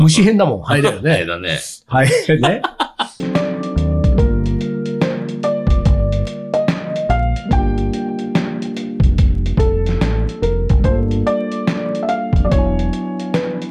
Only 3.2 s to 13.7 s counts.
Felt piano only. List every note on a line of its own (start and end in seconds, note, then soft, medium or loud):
3.20 3.35 C5 medium
3.35 4.20 D5 medium
4.18 5.04 A#4 loud
5.01 5.11 C5 medium
5.44 6.56 D5 medium
6.54 7.11 D#5 medium
7.10 7.48 F5 loud
7.53 9.14 G5 loud
9.59 10.45 A4 loud
10.42 10.81 A#4 medium
10.85 10.94 C5 loud
11.27 12.00 D5 loud
12.03 12.08 E5 medium
12.09 12.43 F5 medium
12.45 12.50 D5 medium
12.51 13.37 C#5 loud
13.34 13.71 B4 medium